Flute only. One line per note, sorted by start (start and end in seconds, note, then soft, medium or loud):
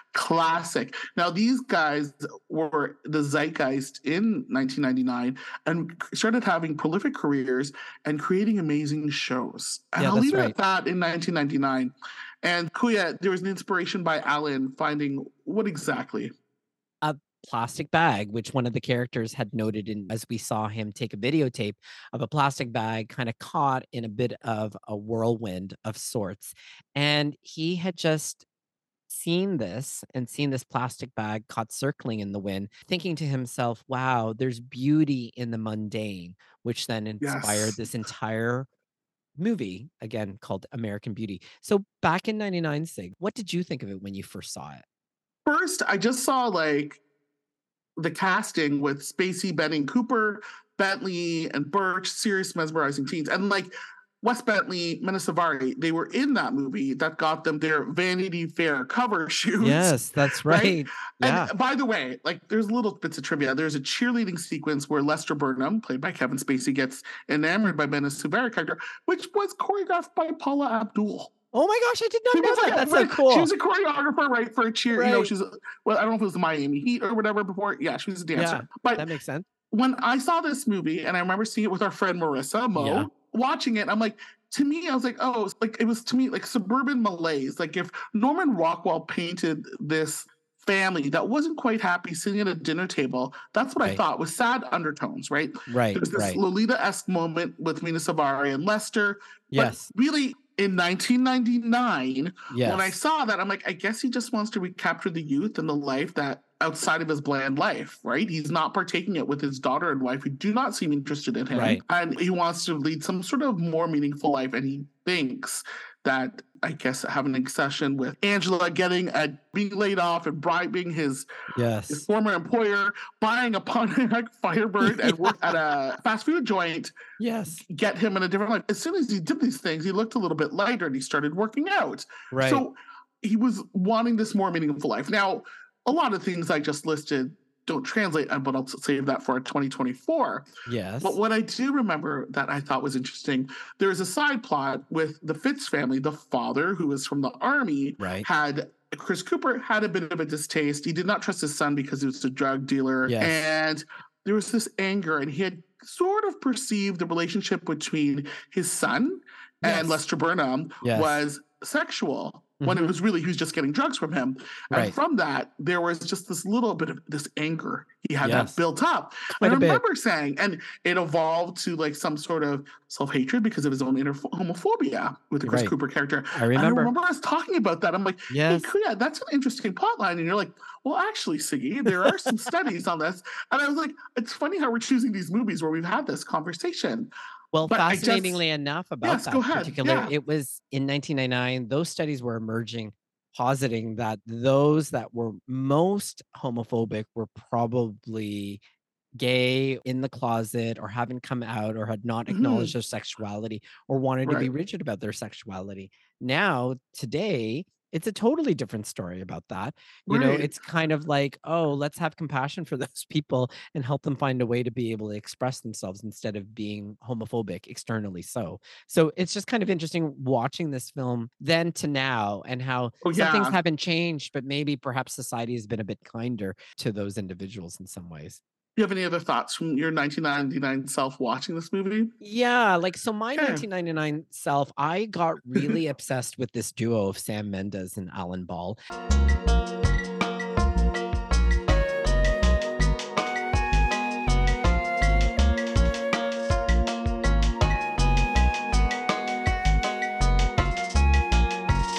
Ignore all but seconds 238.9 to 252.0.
241.69 242.08 C#5 loud
242.06 242.80 D#5 loud
243.17 243.55 F#5 loud
243.53 244.29 G#5 loud
244.27 244.65 F#5 medium
244.64 245.39 F5 loud
245.37 247.24 C#5 medium
247.55 247.63 A#5 medium
247.61 247.99 G#5 loud
247.99 248.75 G#5 loud
248.74 250.59 F#5 medium
250.57 250.94 F5 medium
250.95 251.70 G#5 loud
251.68 251.99 A#5 loud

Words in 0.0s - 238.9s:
classic. Now these guys were the zeitgeist in 1999 and started having prolific careers and creating amazing shows. And Yeah, I'll that's leave it right. at that in 1999. And Kuya, there was an inspiration by Alan finding what exactly? A plastic bag, which one of the characters had noted in as we saw him take a videotape of a plastic bag kind of caught in a bit of a whirlwind of sorts. And he had just seen this and seen this plastic bag caught circling in the wind, thinking to himself, wow, there's beauty in the mundane, which then inspired Yes. this entire movie again called American Beauty. So back in 99 Sig, what did you think of it when you first saw it? First, I just saw like the casting with Spacey, Bening, Cooper, Bentley, and Birch, serious mesmerizing teens. And like Wes Bentley, Mena they were in that movie that got them their Vanity Fair cover shoots. Yes, that's right? right. Yeah. And by the way, like there's little bits of trivia. There's a cheerleading sequence where Lester Burnham, played by Kevin Spacey, gets enamored by Mena character, which was choreographed by Paula Abdul. Oh my gosh, I did She not know that. like- That's so cool. She was a choreographer, right, for a cheer. You know, she's well, I don't know if it was the Miami Heat or whatever before. Yeah, she was a dancer. Yeah, but that makes sense. when I saw this movie, and I remember seeing it with our friend Marissa Mo, Yeah. Watching it, I'm like, to me, I was like, oh, it's like it was to me like suburban malaise. Like if Norman Rockwell painted this family that wasn't quite happy sitting at a dinner table, that's what I thought with sad undertones, right? Right, There's this right. Lolita-esque moment with Mena Suvari and Lester. Yes, really, in 1999, yes. when I saw that, I'm like, I guess he just wants to recapture the youth and the life that outside of his bland life, right? He's not partaking it with his daughter and wife who do not seem interested in him. Right. And he wants to lead some sort of more meaningful life. And he thinks that I guess, having an obsession with Angela getting at being laid off and bribing his, yes. his former employer, buying a Pontiac Firebird and work at a fast food joint. Yes. Get him in a different life. As soon as he did these things, he looked a little bit lighter and he started working out. Right. So he was wanting this more meaningful life. Now, a lot of things I just listed don't translate, uh, but I'll save that for 2024. yes. But what I do remember that I thought was interesting, there is a side plot with the Fitts family. The father, who was from the army, Right. had Chris Cooper had a bit of a distaste. He did not trust his son because he was a drug dealer. Yes. And there was this anger, and he had sort of perceived the relationship between his son Yes. and Lester Burnham Yes. was sexual when it mm-hmm. was really he was just getting drugs from him. And Right. from that, there was just this little bit of this anger he had Yes. that built up. Quite I a bit. remember saying, and it evolved to like some sort of self hatred because of his own inner homophobia with the Chris Right. Cooper character. I remember. I remember us talking about that. I'm like, Yes. hey, yeah, that's an interesting plot line. And you're like, well, actually, Sigi, there are some studies on this. And I was like, it's funny how we're choosing these movies where we've had this conversation. Well, But I just- fascinatingly enough about Yes, that particular, Yeah. it was in 1999, those studies were emerging, positing that those that were most homophobic were probably gay in the closet or haven't come out or had not Mhm. acknowledged their sexuality or wanted to be rigid about their sexuality. Now, today, it's a totally different story about that. You know, it's kind of like, oh, let's have compassion for those people and help them find a way to be able to express themselves instead of being homophobic externally. So, so it's just kind of interesting watching this film then to now and how Oh, some things haven't changed, but maybe perhaps society has been a bit kinder to those individuals in some ways. You have any other thoughts from your 1999 self watching this movie? Yeah, like so my Yeah. 1999 self, I got really obsessed with this duo of Sam Mendes and Alan Ball.